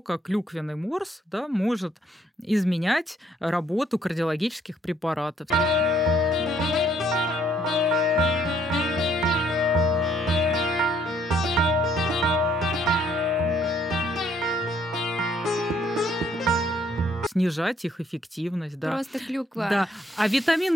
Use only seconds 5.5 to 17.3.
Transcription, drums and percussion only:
5.53 tabla na, tabla ge
6.06 tabla tin, tabla ge
6.59 tabla tin, tabla ge
7.12 tabla na
7.64 tabla tin
7.91 tabla na
8.18 tabla na, tabla ge
8.44 tabla ge
8.70 tabla na, tabla ge
8.96 tabla ge
9.23 tabla na, tabla ge
9.75 tabla tin, tabla ge
10.27 tabla tin, tabla ge
10.54 tabla na
10.79 tabla na
11.30 tabla tin, tabla ge
11.44 tabla te
11.57 tabla na, tabla ge
11.96 tabla tin, tabla ge
12.10 tabla te
12.23 tabla na, tabla ge
12.61 tabla tin, tabla ge
12.74 tabla te
12.87 tabla na, tabla ge
13.39 tabla tin, tabla ge
13.91 tabla tin, tabla ge
14.42 tabla na
14.93 tabla tin
15.19 tabla na
15.45 tabla te
15.58 tabla te
15.70 tabla ke
15.84 tabla te
15.96 tabla te
16.09 tabla te
16.21 tabla ke
16.34 tabla te
16.47 tabla na, tabla ge
16.98 tabla tin, tabla ge
17.23 tabla na

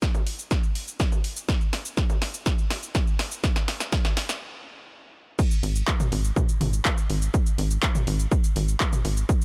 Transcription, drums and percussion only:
0.02 kick, snare, shaker
0.15 mid tom, shaker
0.27 open hi-hat
0.39 shaker
0.51 kick, snare, shaker
0.63 shaker
0.75 open hi-hat
0.88 shaker
1.00 kick, snare, shaker
1.12 mid tom, shaker
1.24 open hi-hat
1.36 shaker
1.49 kick, snare, shaker
1.61 shaker
1.73 snare, open hi-hat
1.85 shaker
1.97 kick, snare, shaker
2.10 mid tom, shaker
2.22 snare, open hi-hat
2.34 shaker
2.46 kick, snare, mid tom, shaker
2.58 shaker
2.70 snare, mid tom, open hi-hat
2.83 shaker
2.95 kick, snare, shaker
3.07 shaker
3.19 snare, open hi-hat
3.32 shaker
3.44 kick, snare, shaker
3.56 snare, shaker
3.68 snare, open hi-hat
3.80 snare, shaker
3.92 kick, snare, shaker
4.05 snare, mid tom, shaker
4.17 snare, open hi-hat
4.29 snare, shaker
5.39 kick, crash, shaker
5.51 shaker
5.63 open hi-hat
5.76 shaker
5.88 kick, clap, shaker
6.00 mid tom, shaker
6.12 open hi-hat
6.24 shaker
6.36 kick, mid tom, shaker
6.49 shaker
6.61 mid tom, open hi-hat
6.73 shaker
6.85 kick, clap, shaker
6.98 shaker
7.10 open hi-hat
7.22 shaker
7.34 kick, shaker
7.46 shaker
7.58 open hi-hat
7.71 shaker
7.83 kick, clap, shaker
7.95 mid tom, shaker
8.07 open hi-hat
8.20 shaker
8.32 kick, shaker
8.44 shaker
8.56 open hi-hat
8.68 shaker
8.80 kick, clap, shaker
8.93 mid tom, shaker
9.05 open hi-hat
9.17 shaker
9.29 kick, shaker

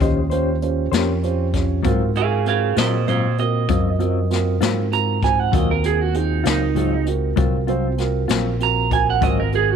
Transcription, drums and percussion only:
0.00 kick, closed hi-hat
0.31 closed hi-hat
0.62 closed hi-hat
0.92 snare, closed hi-hat
1.23 closed hi-hat
1.53 kick, snare, closed hi-hat
1.84 kick, closed hi-hat
2.15 closed hi-hat
2.46 closed hi-hat
2.76 snare, closed hi-hat
3.08 closed hi-hat
3.38 closed hi-hat
3.68 kick, closed hi-hat
4.00 closed hi-hat
4.31 snare, closed hi-hat
4.61 snare, closed hi-hat
4.92 closed hi-hat
5.22 kick, snare, closed hi-hat
5.53 kick, closed hi-hat
5.84 closed hi-hat
6.14 closed hi-hat
6.45 snare, closed hi-hat
6.76 closed hi-hat
7.06 closed hi-hat
7.37 kick, closed hi-hat
7.68 closed hi-hat
7.98 snare, closed hi-hat
8.29 snare, closed hi-hat
8.60 closed hi-hat
8.91 kick, closed hi-hat
9.22 kick, closed hi-hat
9.52 closed hi-hat

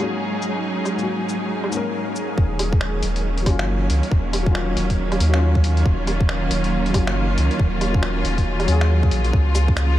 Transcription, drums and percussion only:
0.42 cabasa
0.85 cabasa, low woodblock
0.99 cabasa
1.29 cabasa
1.64 low woodblock
1.72 cabasa
2.16 cabasa
2.38 kick
2.59 closed hi-hat, low woodblock
2.73 kick
2.81 finger snap
3.03 closed hi-hat
3.16 closed hi-hat
3.38 closed hi-hat
3.46 kick, closed hi-hat, low woodblock
3.59 finger snap
3.90 closed hi-hat
4.03 closed hi-hat
4.11 kick
4.33 closed hi-hat, low woodblock
4.46 kick
4.55 finger snap
4.77 closed hi-hat
4.90 kick, closed hi-hat
5.12 closed hi-hat, low woodblock
5.20 closed hi-hat
5.34 finger snap
5.55 kick
5.64 closed hi-hat
5.77 closed hi-hat
5.86 kick
6.07 closed hi-hat, low woodblock
6.21 kick
6.29 finger snap
6.51 closed hi-hat
6.64 closed hi-hat
6.86 closed hi-hat
6.94 kick, closed hi-hat, low woodblock
7.07 finger snap
7.38 closed hi-hat
7.51 closed hi-hat
7.59 kick
7.81 closed hi-hat, low woodblock
7.94 kick
8.03 finger snap
8.25 closed hi-hat
8.38 kick, closed hi-hat
8.60 closed hi-hat, low woodblock
8.68 closed hi-hat
8.81 finger snap
9.03 kick
9.11 closed hi-hat
9.24 closed hi-hat
9.33 kick
9.55 closed hi-hat, cabasa, low woodblock
9.68 kick
9.77 finger snap, cabasa

